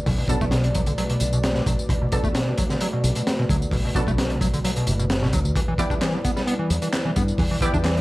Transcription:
Already playing: analog synth pad A3 F#4 B4 D5
0.06 fingered electric bass B1, acid bass B2, kick, open hi-hat, tambourine
0.18 acid bass B2
0.28 acid bass B2, synth stab F#3 B3 D4 A4, kick, closed hi-hat, tambourine
0.41 fingered electric bass B1, acid bass A3, kick, tambourine
0.51 acid bass B2, snare, closed hi-hat, tambourine
0.64 acid bass C3, closed hi-hat
0.75 acid bass F#3, kick, closed hi-hat, tambourine
0.86 acid bass D3, closed hi-hat, tambourine
0.98 acid bass F#3, closed hi-hat, tambourine
1.10 acid bass B2, closed hi-hat
1.20 fingered electric bass B1, acid bass C3, closed hi-hat, tambourine
1.33 acid bass B2, tambourine
1.44 snare, closed hi-hat, tambourine
1.55 acid bass B2, snare
1.66 fingered electric bass B1, acid bass F#3, kick, closed hi-hat, tambourine
1.79 tambourine
1.89 acid bass B2, kick, closed hi-hat, tambourine
2.02 acid bass B2
2.12 acid bass B2, synth stab F#3 B3 D4 A4, kick, closed hi-hat, tambourine
2.24 acid bass A3, kick, tambourine
2.35 acid bass B2, snare, closed hi-hat, tambourine
2.47 acid bass C3
2.58 acid bass F#3, kick, closed hi-hat, tambourine
2.70 acid bass D3, snare, tambourine
2.81 acid bass F#3, closed hi-hat, tambourine
2.93 acid bass B2
3.04 fingered electric bass B1, acid bass C3, closed hi-hat, tambourine
3.15 acid bass B2, closed hi-hat, tambourine
3.27 snare, closed hi-hat, tambourine
3.39 acid bass B2
3.49 fingered electric bass D2, acid bass F#3, kick, closed hi-hat, tambourine
3.62 tambourine
3.71 fingered electric bass B1, acid bass B2, kick, open hi-hat, tambourine
3.85 acid bass B2
3.95 acid bass B2, synth stab F#3 B3 D4 A4, kick, closed hi-hat, tambourine
4.07 fingered electric bass B1, acid bass A3, kick, tambourine
4.18 acid bass B2, snare, closed hi-hat, tambourine
4.30 acid bass C3, closed hi-hat
4.41 acid bass F#3, kick, closed hi-hat, tambourine
4.53 acid bass D3, closed hi-hat, tambourine
4.64 acid bass F#3, closed hi-hat, tambourine
4.76 acid bass B2, closed hi-hat
4.87 fingered electric bass F#1, acid bass C3, closed hi-hat, tambourine
4.99 acid bass B2, tambourine
5.10 snare, closed hi-hat, tambourine
5.22 acid bass B2, snare
5.33 fingered electric bass D2, acid bass F#3, kick, closed hi-hat, tambourine
5.44 fingered electric bass D2, tambourine
5.55 acid bass E3, analog synth pad G3 E4 B4 D5, kick, closed hi-hat, tambourine
5.68 acid bass E3
5.78 acid bass E3, synth stab B3 E4 G4 D5, kick, closed hi-hat, tambourine
5.90 acid bass D4, kick, tambourine
6.01 acid bass E3, snare, clap, closed hi-hat, tambourine
6.14 acid bass F#3
6.25 acid bass B3, kick, closed hi-hat, tambourine
6.36 acid bass G3, snare, tambourine
6.47 acid bass B3, closed hi-hat, tambourine
6.59 acid bass E3
6.70 fingered electric bass E2, acid bass F#3, closed hi-hat, tambourine
6.82 acid bass E3, closed hi-hat, tambourine
6.93 snare, clap, closed hi-hat, tambourine
7.05 acid bass E3
7.16 fingered electric bass G2, acid bass B3, kick, closed hi-hat, tambourine
7.28 tambourine
7.38 fingered electric bass E2, acid bass E3, kick, open hi-hat, tambourine
7.51 acid bass E3
7.61 acid bass E3, synth stab B3 E4 G4 D5, kick, closed hi-hat, tambourine
7.74 fingered electric bass E2, acid bass D4, kick, tambourine
7.85 acid bass E3, snare, clap, closed hi-hat, tambourine
7.97 acid bass F#3, closed hi-hat

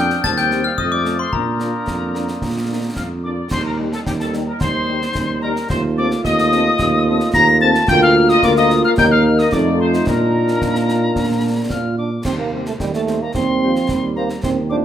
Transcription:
Already playing: tuba F2, trombone section F3 D4, trumpet section G5, glockenspiel G6
0.10 snare
0.23 tuba D#2, trombone section G3 C4, trumpet section A5, glockenspiel A6, piccolo A6, concert bass drum, snare
0.37 trumpet section G5, glockenspiel G6, piccolo G6, snare
0.51 french horn section G3 C4 G4, snare
0.64 trumpet section F5, glockenspiel F6, piccolo F6
0.78 tuba F2, trombone section A3, trumpet section D#5, glockenspiel D#6, piccolo D#6, concert bass drum
0.91 trumpet section D5, glockenspiel D6, piccolo D6
1.05 french horn section A3 C4 F4, snare
1.19 trumpet section C5, glockenspiel C6, piccolo C6
1.33 tuba A#2, trombone section A#3 D4, trumpet section A#4, glockenspiel A#5, piccolo A#5, concert bass drum
1.60 french horn section A#3 D4 F4, snare
1.87 tuba F2, concert bass drum, snare
2.15 french horn section A#3 D4 F4, snare
2.28 snare
2.42 tuba A#2, concert bass drum, snare
2.70 french horn section A#3 D4 F4
2.96 tuba F2, trumpet section F5, piccolo F6, concert bass drum, snare
3.23 french horn section A#3 D4 F4, trumpet section D5, piccolo D6
3.50 tuba D#2, trombone section G3 D#4, trumpet section C5, piccolo C6, concert bass drum, snare, crash
3.64 trumpet section A#4, piccolo A#5
3.79 french horn section G3 D#4 G4
3.93 trumpet section A4, piccolo A5, snare
4.06 tuba D#2, trumpet section G4, piccolo G5, concert bass drum, snare
4.19 trumpet section A4, piccolo A5, snare
4.33 french horn section G3 D#4 G4, snare
4.47 trumpet section A#4, piccolo A#5
4.60 tuba D#2, trumpet section C5, piccolo C6, concert bass drum, snare
4.89 french horn section G3 D#4 G4
5.02 snare
5.15 tuba D#2, concert bass drum, snare
5.42 french horn section G3 D#4 G4, trumpet section A#4, piccolo A#5
5.56 snare
5.69 tuba D#2, trombone section A3 F4, trumpet section C5, piccolo C6, concert bass drum, snare
5.97 french horn section C4 F4 A4, trumpet section D5, piccolo D6
6.11 snare
6.24 tuba D#2, trumpet section D#5, piccolo D#6, concert bass drum, snare
6.39 snare
6.52 french horn section C4 F4 A4, snare
6.79 tuba D#2, concert bass drum, snare
7.06 french horn section C4 F4 A4
7.20 snare
7.34 tuba D#2, trumpet section A#5, piccolo A#6, concert bass drum, snare
7.61 french horn section C4 F4 A4, trumpet section A5, piccolo A6
7.75 snare
7.88 tuba D2, french horn section A#3 F4 A#4, trombone section A#3 F4, trumpet section G5, piccolo G6, concert bass drum, snare, crash
8.02 trumpet section F5, piccolo F6
8.29 trumpet section D#5, piccolo D#6, snare
8.43 tuba D2, french horn section A#3 F4 A#4, trumpet section D5, piccolo D6, concert bass drum, snare
8.56 trumpet section D#5, piccolo D#6, snare
8.70 snare
8.84 trumpet section F5, piccolo F6
8.98 tuba D#2, french horn section A#3 D#4 A#4, trombone section D#4, trumpet section G5, piccolo G6, concert bass drum, snare
9.11 trumpet section F5, piccolo F6
9.39 trumpet section D#5, piccolo D#6, snare
9.52 tuba F2, french horn section A3 D#4 F4, trombone section A3, trumpet section D5, piccolo D6, concert bass drum, snare
9.80 trumpet section C5, piccolo C6
9.94 snare
10.07 tuba A#2, trombone section A#3, french horn section A#3 D4 F4, trumpet section A#4, piccolo A#5, concert bass drum, snare
10.48 snare
10.62 tuba A#2, concert bass drum, snare
10.75 snare
10.89 snare
11.16 tuba A#2, trombone section D4, concert bass drum, snare
11.70 tuba A#2, euphonium F4, piccolo F6, concert bass drum, snare
11.98 euphonium D4, piccolo D6
12.25 tuba D#2, trombone section C3, euphonium C4, piccolo C6, concert bass drum, snare, crash
12.39 euphonium A#3, piccolo A#5
12.52 french horn section G3 C4 G4, trumpet section C5
12.66 euphonium A3, piccolo A5, snare
12.78 tuba D#2, trombone section D#3, euphonium G3, piccolo G5, concert bass drum, snare
12.94 euphonium A3, piccolo A5, snare
13.07 french horn section G3 C4 G4, trumpet section C5, snare
13.22 euphonium A#3, piccolo A#5
13.34 tuba D#2, trombone section G3, euphonium C4, piccolo C6, concert bass drum, snare
13.62 trombone section F3, french horn section G3 C4 G4, trumpet section C5
13.76 snare
13.89 tuba D#2, trombone section G3, concert bass drum, snare
14.16 french horn section G3 C4 G4, euphonium A#3, trumpet section C5, piccolo A#5
14.30 snare
14.43 tuba D#2, trombone section D#3, euphonium C4, piccolo C6, concert bass drum, snare
14.70 french horn section A3 C4 F4, euphonium D4, trumpet section C5, piccolo D6

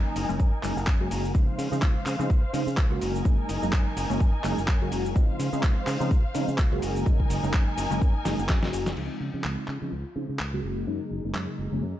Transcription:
Already playing: analog polysynth C#3 F#3 G#3 A#3 D#4, string section D#4 A#4 G#5
0.16 fingered electric bass F#1, open hi-hat, shaker
0.29 fingered electric bass F#1, analog polysynth C#3 F#3 G#3 A#3 C#4, shaker
0.40 fingered electric bass F#2, kick, shaker
0.62 fingered electric bass F#1, analog polysynth C#3 F#3 G#3 A#3 D#4, clap, open hi-hat, shaker
0.77 fingered electric bass F#1, shaker
0.87 fingered electric bass F#2, kick, clap, shaker
1.00 analog polysynth C#3 F#3 G#3 A#3 F#4
1.11 fingered electric bass F#1, open hi-hat, shaker
1.25 shaker
1.34 fingered electric bass C#2, analog polysynth C#3 F3 G#3 C4 D#4, string section C5 F5, kick, shaker
1.58 fingered electric bass C#3, open hi-hat, shaker
1.71 analog polysynth C#3 F3 G#3 C4 D#4, fingered electric bass C#3, shaker
1.82 fingered electric bass C#2, kick, clap, shaker
2.06 fingered electric bass C#3, clap, open hi-hat, shaker
2.19 analog polysynth C#3 F3 G#3 C4 D#4, fingered electric bass C#3, shaker
2.30 fingered electric bass C#2, kick, shaker
2.53 analog polysynth C#3 F3 G#3 C4 D#4, fingered electric bass C#3, open hi-hat, shaker
2.67 fingered electric bass C#3, shaker
2.77 fingered electric bass C#2, kick, clap, shaker
2.90 analog polysynth C#3 F#3 G#3 A#3 F#4
3.01 fingered electric bass F#1, string section D#4 A#4 G#5, open hi-hat, shaker
3.15 shaker
3.24 fingered electric bass F#2, analog polysynth C#3 F#3 G#3 A#3 D#4, kick, shaker
3.49 fingered electric bass F#1, open hi-hat, shaker
3.62 fingered electric bass F#1, analog polysynth C#3 F#3 G#3 A#3 D#4, shaker
3.73 fingered electric bass F#2, kick, clap, shaker
3.96 fingered electric bass F#1, open hi-hat, shaker
4.09 fingered electric bass F#1, analog polysynth C#3 F#3 G#3 A#3 C#4, shaker
4.20 fingered electric bass F#2, kick, shaker
4.44 fingered electric bass F#1, analog polysynth C#3 F#3 G#3 A#3 D#4, clap, open hi-hat, shaker
4.58 fingered electric bass F#1, shaker
4.68 fingered electric bass F#2, kick, clap, shaker
4.81 analog polysynth C#3 F#3 G#3 A#3 F#4
4.92 fingered electric bass F#1, open hi-hat, shaker
5.06 shaker
5.15 fingered electric bass C#2, analog polysynth C#3 F3 G#3 C4 D#4, string section C5 F5, kick, shaker
5.40 fingered electric bass C#3, open hi-hat, shaker
5.52 analog polysynth C#3 F3 G#3 C4 D#4, fingered electric bass C#3, shaker
5.63 fingered electric bass C#2, kick, clap, shaker
5.87 fingered electric bass C#3, clap, open hi-hat, shaker
6.00 analog polysynth C#3 F3 G#3 C4 D#4, fingered electric bass C#3, shaker
6.11 fingered electric bass C#2, kick, shaker
6.34 analog polysynth C#3 F3 G#3 C4 D#4, fingered electric bass C#3, open hi-hat, shaker
6.48 fingered electric bass C#3, shaker
6.58 fingered electric bass C#2, kick, clap, shaker
6.71 analog polysynth C#3 F#3 G#3 A#3 F#4
6.82 fingered electric bass F#1, string section D#4 A#4 G#5, open hi-hat, shaker
6.96 shaker
7.05 fingered electric bass F#2, analog polysynth C#3 F#3 G#3 A#3 D#4, kick, shaker
7.20 kick
7.30 fingered electric bass F#1, open hi-hat, shaker
7.43 fingered electric bass F#1, analog polysynth C#3 F#3 G#3 A#3 D#4, shaker
7.53 fingered electric bass F#2, kick, clap, shaker
7.78 fingered electric bass F#1, open hi-hat, shaker
7.90 fingered electric bass F#1, analog polysynth C#3 F#3 G#3 A#3 C#4, shaker
8.02 fingered electric bass F#2, kick, shaker
8.25 fingered electric bass F#1, analog polysynth C#3 F#3 G#3 A#3 D#4, snare, open hi-hat, shaker
8.39 fingered electric bass F#1, shaker
8.49 fingered electric bass F#2, kick, snare, clap, shaker
8.62 analog polysynth C#3 F#3 G#3 A#3 F#4, snare
8.73 fingered electric bass F#1, open hi-hat, shaker
8.86 snare, shaker
8.96 fingered electric bass C#2, analog polysynth C#3 F3 G#3 C4 D#4, string section F4 C6, crash
9.20 fingered electric bass C#3
9.34 analog polysynth C#3 F3 G#3 C4 D#4, fingered electric bass C#3
9.44 fingered electric bass C#2, clap
9.68 fingered electric bass C#3, clap
9.82 analog polysynth C#3 F3 G#3 C4 D#4, fingered electric bass C#3
9.92 fingered electric bass C#2
10.15 analog polysynth C#3 F3 G#3 C4 D#4, fingered electric bass C#3
10.29 fingered electric bass C#3
10.39 fingered electric bass C#2, clap
10.53 analog polysynth C#3 F#3 G#3 A#3 F#4
10.64 fingered electric bass F#1, string section G#4 D#5 A#5
10.87 fingered electric bass F#2, analog polysynth C#3 F#3 G#3 A#3 D#4
11.11 fingered electric bass F#1
11.24 fingered electric bass F#1, analog polysynth C#3 F#3 G#3 A#3 D#4
11.35 fingered electric bass F#2, clap
11.59 fingered electric bass F#1
11.71 fingered electric bass F#1, analog polysynth C#3 F#3 G#3 A#3 C#4
11.82 fingered electric bass F#2

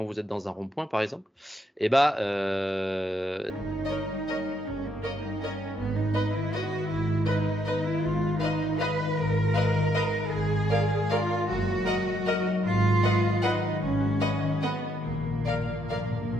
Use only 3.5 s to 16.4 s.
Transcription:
Already playing: harp A#3 C#5
3.52 double bass section G1, harp G2, cello section D#4
3.72 harp C#5
3.87 viola section A#4, violin section C#5 D#5
3.91 harp D#4
4.11 harp G3
4.28 harp A#3, viola section A#4, violin section C#5 D#5
4.49 harp C#5
4.66 double bass section G1, harp G2, cello section C#4
4.85 cello section A#3, harp D#4
5.03 harp A#3, viola section A#4, violin section C#5 D#5
5.24 harp G3, cello section D#4
5.42 harp A#3, cello section C#4, viola section A#4, violin section C#5 D#5
5.61 harp C#5
5.78 double bass section G#1, harp G#2, cello section B3
5.97 cello section D#4, harp B4
6.15 harp D#4, viola section B4, violin section B4 D#5
6.35 harp D#3, cello section E4
6.54 harp B3, cello section F#4, violin section B4 D#5, viola section B4
6.74 harp B4
6.90 double bass section G#1, harp G#2, cello section E4
7.10 harp D#4
7.26 harp B3, cello section D#4, viola section B4, violin section B4 D#5
7.48 harp D#3
7.66 harp B3, viola section B4, violin section B4 D#5
7.86 cello section E4, harp B4
8.03 double bass section G#1, harp G#2, cello section F4
8.22 harp B4
8.40 cello section D#4, harp F4, viola section B4, violin section D#5 F5
8.61 harp D#3
8.79 harp D#4, viola section B4, cello section B4, violin section D#5 F5
9.00 harp B4
9.18 double bass section G#1, harp G#2, cello section A#4
9.37 harp F4
9.55 harp D#4, viola section B4, violin section D#5 F5
9.75 harp D#3
9.95 harp D#4, viola section B4, violin section D#5 F5
10.15 harp B4
10.32 double bass section G#1, harp G#2, cello section G#4
10.51 harp A#4
10.70 harp F4, viola section A#4, violin section D5 F5
10.91 harp G#3
11.10 harp D4, cello section F4, viola section A#4, violin section D5 F5
11.31 harp A#4
11.48 double bass section F#1, harp F#2, cello section F#4
11.67 harp A#4
11.86 harp F#4, viola section A#4, violin section D#5 F#5
12.07 harp F#3
12.26 harp D#4, viola section A#4, violin section D#5 F#5
12.47 harp A#4
12.65 double bass section G#1, harp G#2, cello section F4
12.84 harp B4
13.04 harp F#4, viola section B4, violin section D#5 F#5
13.24 harp D#3
13.43 cello section D#4, harp D#4, viola section B4, violin section D#5 F#5
13.64 harp B4
13.80 double bass section G#1, harp G#2, cello section C#4
14.00 harp F#4
14.21 harp D#4, viola section B4, violin section D#5 F#5
14.42 harp D#3
14.61 cello section B3, harp D#4, viola section B4, violin section D#5 F#5
14.84 harp B4
15.02 double bass section A#1, timpani A#2, harp A#2, cello section A#3
15.10 timpani A#2
15.18 timpani A#2
15.25 timpani A#2, harp A#4
15.36 timpani A#2
15.43 timpani A#2, harp F4, viola section A#4, violin section D5 F5
15.52 timpani A#2
15.61 timpani A#2
15.69 timpani A#2, harp F3
15.77 timpani A#2
15.85 timpani A#2
15.90 harp D4, viola section A#4, violin section D5 F5
15.94 timpani A#2
16.02 timpani A#2
16.10 timpani A#2, harp A#4
16.17 timpani A#2
16.25 timpani A#2
16.31 double bass section A#1, harp A#2, timpani A#2

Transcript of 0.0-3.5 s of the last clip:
vous êtes dans un rond-point, par exemple. Et bah, euh,